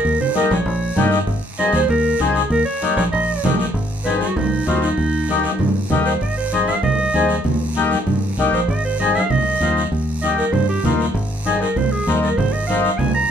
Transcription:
Already playing: A#4
0.05 D#2, high conga, long guiro
0.21 C5, low conga
0.35 A#3 D#4 G4 A#4, high conga, short guiro
0.51 A#1 C#5, short guiro
0.66 A#1, high conga, long guiro
0.96 G2 A#3 D#4 G4, high conga, low conga, short guiro
1.11 short guiro
1.27 G#1, high conga, long guiro
1.58 C4 D#4 G#4 D#5, high conga, short guiro
1.73 D#2 C5, short guiro
1.88 D#2 A#4, high conga, long guiro
2.19 C#2 C4 D#4 G#4, high conga, short guiro
2.35 G#4, short guiro
2.50 D#2 A#4, high conga, long guiro
2.65 C#5
2.82 A#3 D#4 G4, high conga, short guiro
2.97 A#1 C#5, short guiro
3.12 A#1 D#5, high conga, long guiro
3.43 A#1 A#3 D#4 G4, high conga, low conga, short guiro
3.60 short guiro
3.74 G#1, long guiro
4.04 C4 D#4 G#4 B4, high conga, short guiro
4.21 F#4, high conga, short guiro
4.36 C2 D#4, low conga, long guiro
4.67 D#2 C4 D#4 F4 F#4, high conga, short guiro
4.82 D#4, short guiro
4.98 D#2, long guiro
5.28 A#3 D#4 G4, high conga, short guiro
5.44 high conga, short guiro
5.59 G2, low conga, long guiro
5.90 D#2 A#3 D#4 G4, high conga, low conga, short guiro
6.06 C5, short guiro
6.21 G#1 D#5, long guiro
6.37 C5
6.52 C4 D#4 G#4 D#5, high conga, short guiro
6.68 F5, high conga, short guiro
6.83 C2 D#5, low conga, long guiro
7.14 D#2 C4 D#4 G#4, high conga, short guiro
7.29 short guiro
7.44 D#2, low conga, long guiro
7.75 A#3 D#4 G4, high conga, short guiro
7.91 high conga, short guiro
8.07 G2, low conga, long guiro
8.37 C2 A#3 D#4 G4, high conga, short guiro
8.53 A#1 C5, short guiro
8.68 G#1 D#5, long guiro
8.84 C5
8.99 C4 D#4 G#4 D#5, high conga, short guiro
9.15 F5, high conga, short guiro
9.30 C2 D#5, low conga, long guiro
9.61 D#2 C4 D#4 F4, high conga, short guiro
9.77 short guiro
9.92 D#2, long guiro
10.22 A#3 D#4 G4 D#5, high conga, short guiro
10.38 A#4, short guiro
10.52 G2 C5, low conga, long guiro
10.69 G4
10.84 D#2 A#3 D#4 F4, high conga, low conga, short guiro
11.00 short guiro
11.14 G#1, long guiro
11.45 C4 D#4 G#4 D#5, high conga, short guiro
11.61 A#4, short guiro
11.76 C2 C5, low conga, long guiro
11.91 G#4
12.07 D#2 C4 D#4 A#4, high conga, short guiro
12.23 A#4, short guiro
12.37 G#1 C5, low conga, long guiro
12.52 D#5
12.67 C4 D#4 A#4 F5, high conga, short guiro
12.84 short guiro
12.98 C2 G#5, low conga, long guiro
13.14 A#5

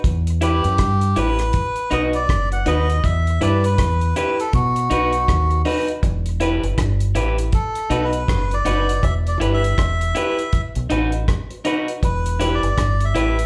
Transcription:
0.04 E2, kick, closed hi-hat
0.27 closed hi-hat
0.41 E4 G4 B4, closed hi-hat
0.64 F#2, closed hi-hat
0.78 G2, kick, cross-stick, closed hi-hat
1.01 closed hi-hat
1.16 A1 E4 G4 B4, closed hi-hat
1.39 cross-stick, closed hi-hat
1.53 kick, closed hi-hat
1.76 closed hi-hat
1.91 B1 D#4 F#4 B4 D#5, closed hi-hat
2.13 D5, closed hi-hat
2.29 F#1, kick, cross-stick, closed hi-hat
2.51 F#4 B4 F#5, closed hi-hat
2.65 D#2 D#4 F#4 B4 D#5, closed hi-hat
2.90 closed hi-hat
3.04 E2 E5, kick, closed hi-hat
3.27 closed hi-hat
3.40 G2 E4 G4 B4 D5, closed hi-hat
3.64 B4, closed hi-hat
3.78 E2, kick, cross-stick, closed hi-hat
4.01 closed hi-hat
4.15 E4 G4 B4, closed hi-hat
4.40 A4, closed hi-hat
4.53 B2 F#4, kick, closed hi-hat
4.76 closed hi-hat
4.90 B1 D#4 F#4 B4, closed hi-hat
5.13 closed hi-hat
5.28 D#2, kick, cross-stick, closed hi-hat
5.51 F#4 B4, closed hi-hat
5.65 D#4 F#4 B4, open hi-hat
5.88 closed hi-hat
6.03 E1, kick, closed hi-hat
6.26 closed hi-hat
6.40 E4 G4 B4, closed hi-hat
6.63 F#1, closed hi-hat
6.78 G1, kick, cross-stick, closed hi-hat
7.00 closed hi-hat
7.15 A1 E4 G4 B4, closed hi-hat
7.38 closed hi-hat
7.52 A4, kick, closed hi-hat
7.75 closed hi-hat
7.90 B1 D#4 F#4 B4, closed hi-hat
8.04 B4
8.13 closed hi-hat
8.28 F#1, kick, cross-stick, closed hi-hat
8.51 F#4 B4 D5, closed hi-hat
8.65 F#1 D#4 F#4 B4, closed hi-hat
8.89 closed hi-hat
9.03 E1 E5, kick, closed hi-hat
9.27 D5, closed hi-hat
9.40 G1 E4 G4 B4, closed hi-hat
9.53 E5
9.64 closed hi-hat
9.78 E1, kick, cross-stick, closed hi-hat
10.01 closed hi-hat
10.15 E4 G4 B4, closed hi-hat
10.39 closed hi-hat
10.53 kick, closed hi-hat
10.75 B1, closed hi-hat
10.90 A1 D#4 F#4 B4, closed hi-hat
11.12 closed hi-hat
11.28 kick, cross-stick, closed hi-hat
11.51 F#4 B4, closed hi-hat
11.65 D#4 F#4 B4, closed hi-hat
11.88 closed hi-hat
12.03 E1 B4, kick, closed hi-hat
12.26 closed hi-hat
12.40 E4 G4 B4, closed hi-hat
12.54 D5
12.63 F#1, closed hi-hat
12.78 G1, kick, cross-stick, closed hi-hat
13.01 closed hi-hat
13.05 E5
13.15 A1 E4 G4 B4, closed hi-hat
13.39 closed hi-hat

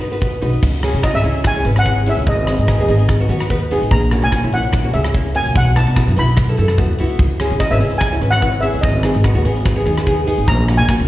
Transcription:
0.00 F#4 B4, closed hi-hat
0.11 D#4 F#4 B4, closed hi-hat
0.21 D#4 F#4 B4, kick, closed hi-hat
0.41 B1 D#4 F#4 B4, closed hi-hat
0.53 closed hi-hat
0.63 C#2, kick, crash
0.83 C#4 E4 G#4, cross-stick, closed hi-hat
0.94 C#3, closed hi-hat
1.03 C#4 E4 F#4 D#5, kick, cross-stick, closed hi-hat
1.14 G#1 C#4 E4 G#4 E5
1.24 C#2 C#4 E4 G#4, closed hi-hat
1.35 closed hi-hat
1.44 G#5, kick, cross-stick, closed hi-hat
1.55 C#4 E4 G#4
1.65 G#1 C#4 E4 B4, closed hi-hat
1.76 F#5, cross-stick, closed hi-hat
1.86 C#4 E4 G#4, kick, closed hi-hat
2.06 C#4 E4 G#4 E5, closed hi-hat
2.17 C#2, closed hi-hat
2.27 G#1 D#5, kick, closed hi-hat
2.38 D#5
2.45 B3 D#4 G#4 D#5, cross-stick, closed hi-hat
2.52 D#5
2.58 G#2 D#5, closed hi-hat
2.67 B3 D#4 G#4 D#5, kick, cross-stick, closed hi-hat
2.75 D#2 D#5
2.80 B3 D#4 G#4 D#5
2.88 G#1 B3 D#4 G#4 D#5, closed hi-hat
2.98 D#5, closed hi-hat
3.09 kick, cross-stick, closed hi-hat
3.20 B3 D#4 F#4
3.29 D#2 B3 D#4 F#4, closed hi-hat
3.40 cross-stick, closed hi-hat
3.49 B3 D#4 B4, kick, closed hi-hat
3.71 B3 D#4 G#4, closed hi-hat
3.81 G#1, closed hi-hat
3.91 A#1 A#5, kick, closed hi-hat
4.11 A#3 C#4 F#4, cross-stick, closed hi-hat
4.22 A#2 G#5, closed hi-hat
4.32 A#3 C#4 F#4, kick, cross-stick, closed hi-hat
4.43 C#2 A#3 C#4 E4
4.52 A#1 A#3 C#4 E4 F#5, closed hi-hat
4.63 closed hi-hat
4.73 kick, cross-stick, closed hi-hat
4.84 A#3 C#4 F#4
4.93 C#2 A#3 C#4 G#4 E5, closed hi-hat
5.04 cross-stick, closed hi-hat
5.14 A#3 C#4 E4, kick, closed hi-hat
5.34 A#3 C#4 F#4 G#5, closed hi-hat
5.46 A#1, closed hi-hat
5.55 B1 F#5, kick, closed hi-hat
5.75 B3 E4 F#4 A5, cross-stick, closed hi-hat
5.87 B2, closed hi-hat
5.96 B3 E4 F#4, kick, cross-stick, closed hi-hat
6.07 F#2 B3 E4 F#4
6.16 B1 B3 E4 F#4 B5, closed hi-hat
6.27 closed hi-hat
6.37 kick, cross-stick, closed hi-hat
6.48 B3 E4 A4
6.57 F#2 B3 E4 A4, closed hi-hat
6.68 cross-stick, closed hi-hat
6.78 D#2 B3 E4 F#4, kick, closed hi-hat
6.99 C#2 B3 E4 F#4, closed hi-hat
7.09 closed hi-hat
7.19 C#2, kick, closed hi-hat
7.40 C#4 E4 G#4, cross-stick, closed hi-hat
7.51 C#3, closed hi-hat
7.60 C#4 E4 F#4 D#5, kick, cross-stick, closed hi-hat
7.71 G#1 C#4 E4 B4 E5
7.80 C#2 C#4 E4 G#4, closed hi-hat
7.91 closed hi-hat
7.98 G#5, kick, cross-stick, closed hi-hat
8.12 C#4 E4 F#4
8.21 G#1 C#4 E4 B4, closed hi-hat
8.31 F#5, cross-stick, closed hi-hat
8.42 C#4 E4 B4, kick, closed hi-hat
8.61 C#4 E4 G#4 E5, closed hi-hat
8.73 C#2, closed hi-hat
8.81 G#1 D#5, kick, closed hi-hat
9.03 B3 D#4 G#4, cross-stick, closed hi-hat
9.14 G#2, closed hi-hat
9.24 B3 D#4 F#4, kick, cross-stick, closed hi-hat
9.34 D#2 B3 D#4 F#4
9.44 G#1 B3 D#4 G#4, closed hi-hat
9.56 closed hi-hat
9.66 kick, cross-stick, closed hi-hat
9.75 B3 D#4 G#4
9.85 D#2 B3 D#4 G#4, closed hi-hat
9.98 cross-stick, closed hi-hat
10.06 B3 D#4 G#4, kick, closed hi-hat
10.26 B3 D#4 G#4, closed hi-hat
10.38 G#1, closed hi-hat
10.48 A#1 A#5, kick, closed hi-hat
10.67 A#3 C#4 F#4, cross-stick, closed hi-hat
10.77 A#2 G#5, closed hi-hat
10.88 A#3 C#4 F#4, kick, cross-stick, closed hi-hat
11.00 C#2 A#3 C#4 F#4

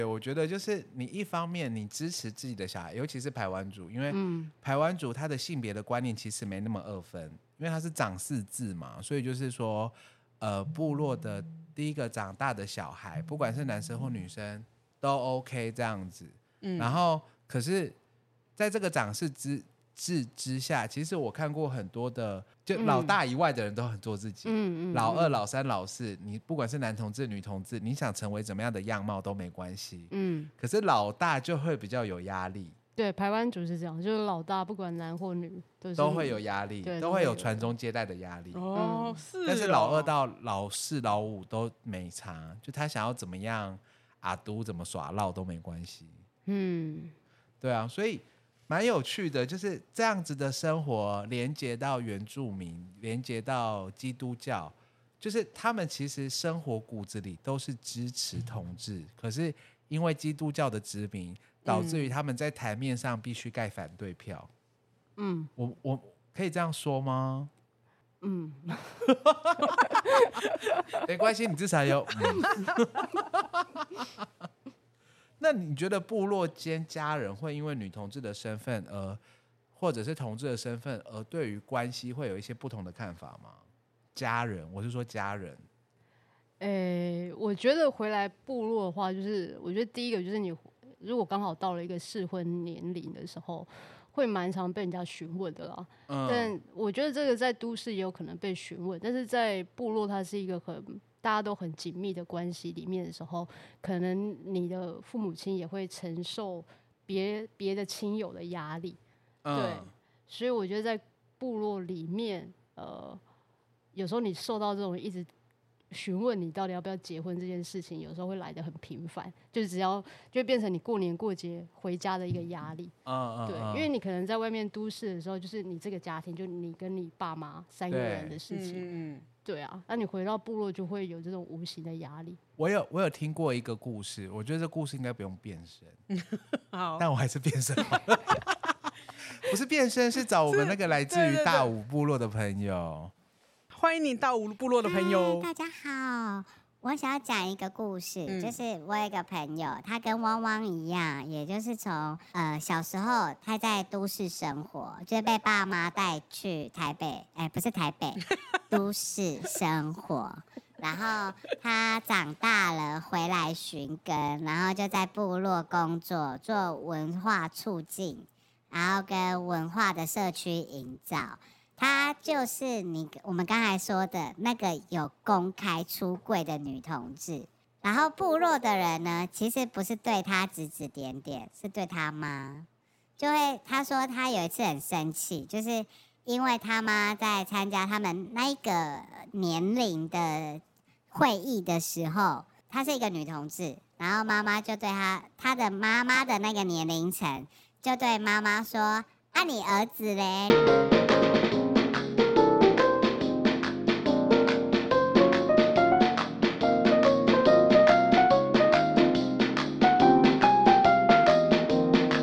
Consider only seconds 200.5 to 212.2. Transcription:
Already playing: D#2 C#3 D#3 C#4 D#4 G#4 A#4 C5
200.67 C#2 C#4 G#4 A#4 C5 F5, kick, ride, tambourine
200.91 A#1 C#4 G#4 A#4 C5 D#5, snare, ride, tambourine
201.09 A1 C#4 G#4 A#4 C5 D#5, snare, clap, tambourine
201.22 snare
201.34 snare, tambourine
201.43 snare
201.51 A#1 C#3 F3 G#3 A#3 C4 C#4 G#4, kick, closed hi-hat, tambourine
201.75 snare, closed hi-hat, tambourine
201.94 C#2, kick, clap, closed hi-hat, tambourine
202.18 A#4, snare, closed hi-hat, tambourine
202.36 C2 E3 A#3 C4 D4 G4 A4, kick, closed hi-hat, tambourine
202.60 A#1 G4, snare, closed hi-hat, tambourine
202.79 E1 C5, clap, closed hi-hat, tambourine
203.02 kick, snare, closed hi-hat, tambourine
203.20 F1 D#3 G#3 C4 D#4 F4, kick, closed hi-hat, tambourine
203.45 snare, closed hi-hat, tambourine
203.63 G#1, kick, clap, closed hi-hat, tambourine
203.87 snare, closed hi-hat, tambourine
204.05 A#1 D3 G#3 A#3 C4 D4, kick, closed hi-hat, tambourine
204.30 G#1 A#4, snare, closed hi-hat, tambourine
204.48 F1, clap, closed hi-hat, tambourine
204.73 kick, snare, closed hi-hat, tambourine
204.91 F#1 D#3 F#3 C#4 C5, kick, closed hi-hat, tambourine
205.15 F#3 C#4 F4, snare, closed hi-hat, tambourine
205.20 C#5
205.33 G#1, kick, clap, closed hi-hat, tambourine
205.49 D#5
205.57 snare, closed hi-hat, tambourine
205.76 A#1 F#3 C#4 F4 F5, kick, closed hi-hat, tambourine
205.92 F#5
206.00 F#1, snare, closed hi-hat, tambourine
206.18 E1, clap, closed hi-hat, tambourine
206.42 kick, snare, closed hi-hat, tambourine
206.61 F1 A#3 C4 D#4 F4 F5, kick, closed hi-hat, tambourine
206.85 snare, closed hi-hat, tambourine
206.91 D#5
207.03 A#1 C#5, kick, clap, closed hi-hat, tambourine
207.27 kick, snare, closed hi-hat, tambourine
207.33 C5
207.45 G#1 F#3 A#3 C4 F4 F#4 D#5, kick, closed hi-hat, tambourine
207.70 C2, snare, closed hi-hat, tambourine
207.74 D#5
207.88 C2 F5, clap, closed hi-hat, tambourine
208.12 kick, snare, closed hi-hat, tambourine
208.17 F#5
208.30 C#2 G#3 D#4 F4 C#5, kick, closed hi-hat, tambourine
208.54 snare, closed hi-hat, tambourine
208.59 D#5
208.72 D#2 F5, kick, clap, closed hi-hat, tambourine
208.96 F3 C4 D#4, snare, closed hi-hat, tambourine
209.15 C2, kick, closed hi-hat, tambourine
209.39 snare, closed hi-hat, tambourine
209.57 D2, clap, closed hi-hat, tambourine
209.81 F#5, kick, snare, closed hi-hat, tambourine
209.99 D#2 C#3 F3 G3 C4 F4 G4 G5, kick, closed hi-hat, tambourine
210.24 snare, closed hi-hat, tambourine
210.42 C2 G#5, kick, clap, closed hi-hat, tambourine
210.66 G5, snare, closed hi-hat, tambourine
210.84 C2 F5, kick, closed hi-hat, tambourine
211.09 D#2 F5, snare, closed hi-hat, tambourine
211.27 E2 D#5, clap, closed hi-hat, tambourine
211.51 kick, snare, closed hi-hat, tambourine
211.68 F2 D#3 A#3 C4 F4, kick, closed hi-hat, tambourine
211.93 snare, closed hi-hat, tambourine
212.11 D#2, kick, clap, closed hi-hat, tambourine

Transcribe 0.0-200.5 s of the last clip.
我觉得就是你一方面你支持自己的小孩，尤其是排湾族，因为嗯排湾族他的性别的观念其实没那么二分，因为他是长四字嘛，所以就是说，呃，部落的第一个长大的小孩，不管是男生或女生 都 OK 这样子。嗯然后可是在这个长势之制之下，其实我看过很多的，就老大以外的人都很做自己。嗯嗯，老二、老三、老四，你不管是男同志、女同志，你想成为怎么样的样貌都没关系。嗯。可是老大就会比较有压力，对，排湾族是这样，就是老大不管男或女都是都会有压力，都会有传宗接代的压力。哦，是。但是老二到老四、老五都没差，就他想要怎么样，阿都怎么耍闹都没关系。嗯对啊，所以蛮有趣的，就是这样子的生活连接到原住民，连接到基督教，就是他们其实生活骨子里都是支持同志，可是因为基督教的殖民，导致于他们在台面上必须盖反对票。嗯我我可以这样说吗？嗯，没关系，你至少有。嗯那你觉得部落间家人会因为女同志的身份而，或者是同志的身份而对于关系会有一些不同的看法吗？家人，我是说家人。诶、 我觉得回来部落的话，就是我觉得第一个就是你如果刚好到了一个适婚年龄的时候，会蛮常被人家询问的啦。嗯，但我觉得这个在都市也有可能被询问，但是在部落它是一个很大家都很紧密的关系里面的时候，可能你的父母亲也会承受别别的亲友的压力。嗯对所以我觉得在部落里面，呃，有时候你受到这种一直询问你到底要不要结婚这件事情，有时候会来的很频繁，就是只要就变成你过年过节回家的一个压力。啊嗯，对，嗯因为你可能在外面都市的时候，就是你这个家庭，就你跟你爸妈三个人的事情。嗯嗯对啊，那你回到部落就会有这种无形的压力。我有我有听过一个故事，我觉得这故事应该不用变身，但我还是变身好了。不是变身，是找我们那个来自于大武部落的朋友。欢迎你到五部落的朋友嗨。大家好，我想要讲一个故事，嗯就是我有一个朋友，他跟汪汪一样，也就是从呃小时候他在都市生活，就是被爸妈带去台北，哎，不是台北，都市生活。然后他长大了回来寻根，然后就在部落工作，做文化促进，然后跟文化的社区营造。她就是你我们刚才说的那个有公开出柜的女同志。然后部落的人呢，其实不是对她指指点点，是对她妈。就会她说她有一次很生气，就是因为她妈在参加他们那一个年龄的。会议的时候，她是一个女同志，然后妈妈就对她，她的妈妈的那个年龄层，就对妈妈说：“啊，你儿子嘞？